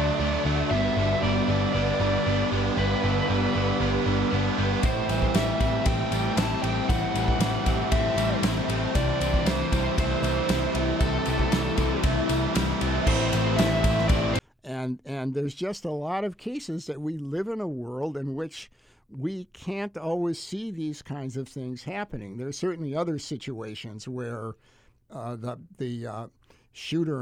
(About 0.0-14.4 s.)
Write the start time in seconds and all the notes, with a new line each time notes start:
Already playing: D3 F#3 A3 D4 F#4 D5 A5
0.19 D2 D3 F#3 A3 D4
0.45 D2 D3 F#3 A3 D4 F#4
0.70 G1 G2 D3 G3 B3 D4 G4 E5 B5
0.97 G1 G2 D3 G3 B3 D4
1.23 G1 G2 D3 G3 B3 D4 D5
1.48 G1 G2 D3 G3 B3 D4 G4
1.73 G1 G2 D3 G3 B3 D4 D5
1.99 G1 G2 D3 G3 B3 D4
2.26 G1 G2 D3 G3 B3 D4
2.51 G1 G2 D3 G3 B3 D4 G4
2.76 G1 G2 D3 G3 B3 D4 B4
3.02 G1 G2 D3 G3 B3 D4
3.28 G1 G2 D3 G3 B3 D4
3.53 G1 G2 D3 G3 B3 D4 G4
3.80 G1 G2 D3 G3 B3 D4
4.05 G1 G2 D3 G3 B3 D4
4.30 G1 G2 D3 G3 B3 D4
4.57 G1 G2 D3 G3 B3 D4 G4
4.83 A1 A2 E3 A3 C4 E4 G4 C5 A5, kick, ride, tambourine
5.08 A1 A2 E3 G3 A3 C4 E4, ride, tambourine
5.22 kick
5.34 A1 A2 E3 G3 A3 C4 E4 E5, snare, ride, tambourine
5.60 A1 A2 E3 A3 C4 E4 G4, kick, ride, tambourine
5.86 A1 A2 E3 A3 C4 E4 G5, kick, ride, tambourine
6.11 A1 A2 E3 G3 A3 C4 E4, ride, tambourine
6.37 A1 A2 E3 A3 C4 E4 A5, snare, ride, tambourine
6.62 A1 A2 E3 G3 A3 C4 E4 G4 G5, ride
6.89 A1 A2 E3 A3 C4 E4 F#5 A5, kick, ride, tambourine
7.14 A1 A2 E3 G3 A3 C4 E4, ride, tambourine
7.28 kick
7.39 A1 A2 E3 G3 A3 C4 E4, snare, ride, tambourine
7.66 A1 A2 E3 A3 C4 E4 G4, kick, ride, tambourine
7.91 A1 A2 E3 A3 C4 E4 E5, kick, ride, tambourine
8.16 A1 A2 E3 G3 A3 C4 E4, ride, tambourine
8.43 A1 A2 E3 A3 C4 E4, snare, ride, tambourine
8.69 A1 A2 E3 G3 A3 C4 E4 G4, ride
8.95 C2 C3 E3 G3 C4 E4 D5 A5, kick, ride, tambourine
9.20 C2 C3 E3 G3 C4 E4, ride, tambourine
9.34 kick
9.45 C2 C3 E3 G3 A3 C4 E4 C5, snare, ride, tambourine
9.72 C2 C3 E3 G3 C4 E4 G4, kick, ride, tambourine
9.97 C2 C3 E3 G3 A3 C4 E4 C5, kick, ride, tambourine
10.22 C2 C3 E3 G3 C4 E4, ride, tambourine
10.49 C2 C3 E3 G3 A3 C4 E4, snare, ride, tambourine
10.74 C2 C3 E3 G3 A3 C4 E4 G4, ride
11.00 C2 C3 E3 G3 C4 E4 A4, kick, ride, tambourine
11.25 C2 C3 E3 G3 C4 E4, ride, tambourine
11.39 kick
11.51 C2 C3 E3 G3 A3 C4 E4, snare, ride, tambourine
11.77 C2 C3 E3 G3 C4 E4 G4, kick, ride, tambourine
12.03 C2 C3 E3 G3 A3 C4 E4, kick, ride
12.29 C2 C3 E3 G3 C4 E4, ride, tambourine
12.54 C2 C3 E3 G3 A3 C4 E4, snare, ride, tambourine
12.80 C2 C3 E3 G3 A3 C4 E4 G4, ride, tambourine
13.05 A1 A2 E3 A3 C4 E4 G4 A4 C5 A5, kick, crash, tambourine
13.31 A1 A3 C4 E4 A4, ride, tambourine
13.56 A1 E3 A3 C4 E4 A4 E5, snare, ride, tambourine
13.83 A1 A2 E3 A3 C4 E4 A4, kick, ride, tambourine
13.98 snare
14.08 A1 A2 E3 A3 C4 E4 G4 A4 D5, kick, ride, tambourine
14.33 A1 A3 C4 E4 A4 C5, ride